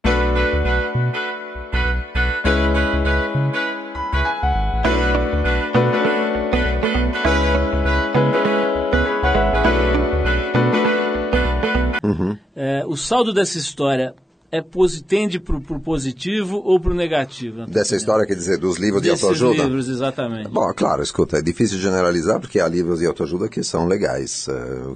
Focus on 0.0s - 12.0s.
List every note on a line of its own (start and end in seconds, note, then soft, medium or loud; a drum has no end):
0.04 0.44 B1 loud
0.04 2.40 A3 medium
0.04 0.26 D4 medium
0.04 2.41 D4 medium
0.04 0.26 F#4 medium
0.04 2.41 F#4 medium
0.04 0.26 A4 medium
0.04 0.26 B4 loud
0.04 2.42 B4 medium
0.35 0.56 D4 medium
0.35 0.56 F#4 medium
0.35 0.56 A4 medium
0.35 0.56 B4 medium
0.53 0.63 D2 medium
0.64 0.80 B1 medium
0.64 0.86 D4 medium
0.64 0.86 F#4 medium
0.64 0.86 A4 medium
0.64 0.86 B4 medium
0.95 1.10 B2 medium
1.13 1.30 D4 medium
1.13 1.30 F#4 medium
1.13 1.30 A4 medium
1.13 1.30 B4 medium
1.55 1.62 B1 soft
1.73 1.83 B1 loud
1.73 1.90 D4 medium
1.73 1.90 F#4 medium
1.73 1.90 A4 medium
1.73 1.90 B4 medium
1.85 2.00 B1 medium
2.14 2.30 B1 medium
2.14 2.36 D4 medium
2.14 2.36 F#4 medium
2.14 2.36 A4 medium
2.14 2.36 B4 medium
2.44 2.84 C#2 loud
2.44 4.80 G#3 medium
2.44 2.66 C#4 medium
2.44 4.81 C#4 medium
2.44 2.66 E4 medium
2.44 4.81 E4 medium
2.44 2.66 G#4 medium
2.44 2.66 B4 loud
2.44 4.81 B4 medium
2.74 2.96 C#4 medium
2.74 2.96 E4 medium
2.74 2.96 G#4 medium
2.74 2.96 B4 medium
2.93 3.03 C#2 medium
3.04 3.20 C#2 medium
3.04 3.26 C#4 medium
3.04 3.26 E4 medium
3.04 3.26 G#4 medium
3.04 3.26 B4 medium
3.35 3.50 C#3 loud
3.53 3.70 C#4 medium
3.53 3.70 E4 medium
3.53 3.70 G#4 medium
3.53 3.70 B4 medium
3.95 4.02 C#2 soft
3.95 4.23 B5 medium
4.13 4.23 C#2 loud
4.13 4.30 C#4 medium
4.13 4.30 E4 medium
4.13 4.30 G#4 medium
4.13 4.30 B4 medium
4.25 4.42 G#5 medium
4.43 4.53 C#2 medium
4.43 4.82 F#5 medium
4.55 4.70 G#1 loud
4.73 4.83 A1 medium
4.84 5.24 B1 loud
4.84 5.57 A3 medium
4.84 4.93 C#4 medium
4.84 5.13 D4 medium
4.84 5.00 E4 medium
4.84 5.13 F#4 medium
4.84 5.58 F#4 medium
4.84 5.13 A4 medium
4.84 5.13 B4 loud
4.84 5.58 B4 medium
4.91 5.61 D4 medium
5.15 5.30 D4 medium
5.33 5.43 D2 medium
5.33 muted clean electric guitar stroke soft
5.44 5.60 B1 medium
5.44 5.66 D4 medium
5.44 5.66 F#4 medium
5.44 5.66 A4 medium
5.44 5.66 B4 medium
5.74 5.90 B2 medium
5.74 5.89 A3 medium
5.74 5.90 B3 medium
5.74 5.89 D4 medium
5.74 5.89 F#4 medium
5.74 5.89 B4 medium
5.92 6.86 A3 medium
5.92 5.98 C#4 medium
5.92 6.03 D4 medium
5.92 6.03 F#4 medium
5.92 6.86 F#4 medium
5.92 6.04 A4 medium
5.92 6.04 B4 medium
5.92 6.86 B4 medium
5.99 6.89 D4 medium
6.04 6.20 A3 medium
6.04 6.26 D4 medium
6.04 6.26 F#4 medium
6.04 6.26 A4 medium
6.04 6.26 B4 medium
6.35 6.42 B1 soft
6.35 muted clean electric guitar stroke soft
6.53 6.62 B1 loud
6.53 6.63 B3 medium
6.53 6.70 D4 medium
6.53 6.70 F#4 medium
6.53 6.70 A4 medium
6.53 6.70 B4 medium
6.65 6.80 B1 medium
6.65 muted clean electric guitar stroke soft
6.83 6.93 A3 medium
6.83 7.00 D4 medium
6.83 7.00 F#4 medium
6.83 7.00 A4 medium
6.83 7.00 B4 medium
6.95 7.10 B1 medium
6.95 7.10 B3 medium
7.13 7.30 D4 medium
7.13 7.30 F#4 medium
7.13 7.30 A4 medium
7.13 7.24 B4 medium
7.24 7.64 C#2 loud
7.24 7.97 G#3 medium
7.24 7.53 C#4 medium
7.24 7.98 C#4 medium
7.24 7.40 E4 medium
7.24 7.53 E4 medium
7.24 7.98 E4 medium
7.24 7.53 G#4 medium
7.24 7.53 B4 loud
7.24 7.98 B4 medium
7.55 7.70 C#4 medium
7.73 7.83 C#2 medium
7.73 muted clean electric guitar stroke soft
7.85 8.00 C#2 loud
7.85 8.06 C#4 medium
7.85 8.06 E4 medium
7.85 8.06 G#4 medium
7.85 8.06 B4 medium
8.14 8.30 C#3 medium
8.14 8.29 G#3 medium
8.14 8.30 B3 medium
8.14 8.29 C#4 medium
8.14 8.29 E4 medium
8.14 8.29 B4 medium
8.33 9.26 G#3 medium
8.33 8.43 C#4 medium
8.33 9.05 C#4 medium
8.33 8.43 E4 medium
8.33 9.05 E4 medium
8.33 8.44 G#4 medium
8.33 8.44 B4 medium
8.33 9.05 B4 medium
8.45 8.60 G#3 medium
8.45 8.66 C#4 medium
8.45 8.66 E4 medium
8.45 8.66 G#4 medium
8.45 8.66 B4 medium
8.63 muted clean electric guitar stroke soft
8.75 8.82 C#2 soft
8.93 9.03 C#2 medium
8.93 9.03 B3 medium
8.93 9.10 C#4 medium
8.93 9.10 E4 medium
8.93 9.10 G#4 medium
8.93 9.10 B4 medium
9.05 9.22 G#4 medium
9.05 9.22 C#5 medium
9.05 9.33 B5 medium
9.23 9.32 C#2 medium
9.23 9.40 C#4 medium
9.23 9.40 E4 medium
9.23 9.40 G#4 medium
9.23 9.40 B4 medium
9.23 9.35 C#5 medium
9.23 9.33 F#5 medium
9.35 9.50 G#1 loud
9.35 9.50 G#3 medium
9.35 9.52 B4 medium
9.35 9.52 E5 medium
9.35 9.63 F#5 medium
9.52 9.62 A1 medium
9.52 9.70 C#4 medium
9.52 9.82 C#4 medium
9.52 9.70 E4 medium
9.52 9.81 G#4 medium
9.52 9.70 G#4 medium
9.52 9.64 B4 medium
9.64 10.04 B1 loud
9.64 10.37 A3 medium
9.64 9.93 D4 medium
9.64 10.38 D4 medium
9.64 9.80 E4 medium
9.64 9.93 F#4 medium
9.64 10.38 F#4 medium
9.64 9.93 A4 medium
9.64 9.93 B4 loud
9.64 10.38 B4 medium
9.95 10.10 D4 medium
10.13 10.22 D2 medium
10.13 muted clean electric guitar stroke soft
10.24 10.39 B1 loud
10.24 10.46 D4 medium
10.24 10.46 F#4 medium
10.24 10.46 A4 medium
10.24 10.46 B4 medium
10.54 10.69 B2 medium
10.54 10.69 A3 medium
10.54 10.70 B3 medium
10.54 10.69 D4 medium
10.54 10.69 F#4 medium
10.54 10.69 B4 medium
10.72 11.66 A3 medium
10.72 10.83 D4 medium
10.72 11.66 D4 medium
10.72 10.83 F#4 medium
10.72 11.66 F#4 medium
10.72 10.83 A4 medium
10.72 10.84 B4 medium
10.72 11.67 B4 medium
10.84 11.00 A3 medium
10.84 11.06 D4 medium
10.84 11.06 F#4 medium
10.84 11.06 A4 medium
10.84 11.06 B4 medium
11.14 11.22 B1 soft
11.14 muted clean electric guitar stroke soft
11.33 11.43 B1 medium
11.33 11.43 B3 medium
11.33 11.50 D4 medium
11.33 11.50 F#4 medium
11.33 11.50 A4 medium
11.33 11.50 B4 medium
11.45 11.60 B1 medium
11.45 muted clean electric guitar stroke soft
11.62 11.73 A3 medium
11.62 11.79 D4 medium
11.62 11.80 F#4 medium
11.62 11.80 A4 medium
11.62 11.80 B4 medium
11.75 11.90 B1 loud
11.75 11.90 B3 medium
11.92 11.99 D4 medium
11.92 11.99 F#4 medium
11.92 11.99 A4 medium
11.92 11.99 B4 medium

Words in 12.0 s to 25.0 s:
Uhum. É, o saldo dessa história é tende para o positivo ou para o negativo? Dessa história, quer dizer, dos livros Desses de autoajuda? livros, exatamente. Bom, claro, escuta, é difícil generalizar porque há livros de autoajuda que são legais, uh,